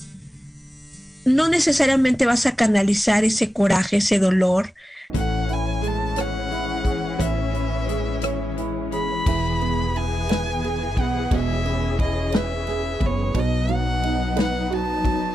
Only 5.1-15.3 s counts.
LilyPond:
<<
  \new Staff \with { instrumentName = "Violin" } { \time 6/8 \key e \major \tempo 4. = 59 fis''8 gis''8 a''8 fis''4. | e''2 r8 b''8~ | b''4 gis''4. fis''8 | e''4 dis''8 e''4 cis''8 |
dis''8 fis''4 fis''8 a''4 | }
  \new Staff \with { instrumentName = "Felt piano" } { \time 6/8 \key e \major a8 e'8 gis8 cis''8 e'8 gis'8 | e8 e'8 gis'8 cis''8 e'8 gis'8 | e8 b8 e'8 b'8 gis'8 b8 | b,8 b8 e'8 b'8 gis'8 b8 |
b,8 fis8 dis'8 b'8 fis'8 fis8 | }
  \new Staff \with { instrumentName = "String section" } { \time 6/8 \key e \major << { <e cis'>2.~ | <e cis'>2. | <e gis'>2.~ | <e gis'>2. |
<fis dis'>2. | } \\ { r2. | r2. | b2. | cis'2. |
b2. | } >> }
  \new Staff \with { instrumentName = "Clean electric guitar" } { \clef bass \time 6/8 \key e \major <e cis'>8 e8 gis8 e8 gis8 e8 | <e cis'>8 e8 gis8 e8 gis8 e8 | r2. | r2. |
r2. | }
  \new Staff \with { instrumentName = "Fretless electric bass" } { \clef bass \time 6/8 \key e \major a,,2. | a,,2. | e,,2~ e,,8 b,,8 | e,,2~ e,,8 fis,,8 |
b,,2~ b,,8 fis,,8 | }
  \new DrumStaff \with { instrumentName = "Drums" } \drummode { \time 6/8 <hh bd>8 hh8 hh8 <hh ss>8 <hh ss>8 <hh bd>8 | <hh bd>8 hh8 hh8 <hh ss>8 <hh ss>8 hh8 | <cymc bd>8 cymr8 cymr8 <cymr sn>8 cymr8 <bd cymr>8 | <bd cymr>8 cymr8 <bd cymr>8 <cymr sn>8 <cymr sn>8 <bd cymr>8 |
<bd cymr>8 cymr8 cymr8 <cymr sn>8 cymr8 <bd cymr>8 | }
>>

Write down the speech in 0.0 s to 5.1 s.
no necesariamente vas a canalizar ese coraje, ese dolor,